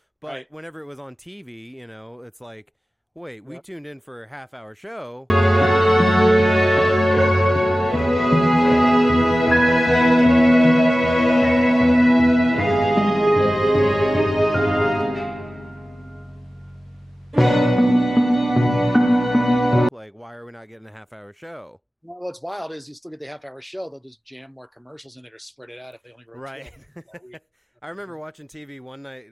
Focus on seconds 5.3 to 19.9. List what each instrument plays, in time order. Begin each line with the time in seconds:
Already playing: sub bass F#1, analog synth bass F#2, double bass section F#2, viola section A3 F#4, ambient pad F#4 C#5, cello section G#4, violin section C#5 F5, felt piano G#6
5.60 analog synth bass F#2, cello section A4, violin section F#5
6.00 analog synth bass F#3
6.38 analog synth bass F#2, violin section D#5
6.77 analog synth bass F#2, violin section C#5
7.17 analog synth bass F#2, violin section A4, cello section C#5, felt piano F#6
7.55 analog synth bass F#2
7.93 sub bass E1, double bass section E2, analog synth bass E2, viola section B3 B4, ambient pad E4 B4 G#5, cello section G#4, violin section B4 E5
8.32 analog synth bass E3
8.71 analog synth bass E2, violin section E5
9.09 analog synth bass E2
9.47 analog synth bass E2, cello section B4, violin section G#5, felt piano G#6
9.87 analog synth bass E2, violin section F#5
10.25 analog synth bass E2, cello section C#5, violin section E5
10.64 analog synth bass E3
11.03 analog synth bass E2, violin section D#5
11.42 analog synth bass E2, violin section E5, felt piano A#6
11.79 analog synth bass E2, cello section B4
12.19 analog synth bass E2
12.57 double bass section G#1, sub bass G#1, analog synth bass G#2, viola section C3 G#4, ambient pad G#4 D#5 C6, cello section G#4, violin section D#5 F5, felt piano C7
12.97 analog synth bass G#3, violin section D#5
13.36 analog synth bass G#2, violin section C5
13.75 analog synth bass G#2, violin section C#5
14.14 analog synth bass G#2, cello section D#4, violin section D#5
14.54 analog synth bass G#2, violin section F5, felt piano F6
14.94 sub bass F#1
17.36 sub bass B1, double bass section B1, analog synth bass B2, trombone section B2 F#3, cello section B2, viola section D4, french horn section D4 B4, ambient pad B4 D5 F#5, violin section B4 F#5
17.78 analog synth bass B3
18.17 analog synth bass B3
18.56 analog synth bass B2
18.95 analog synth bass B3, felt piano F#6
19.35 analog synth bass B3
19.72 analog synth bass B2, trombone section B2 F#3, french horn section D4 B4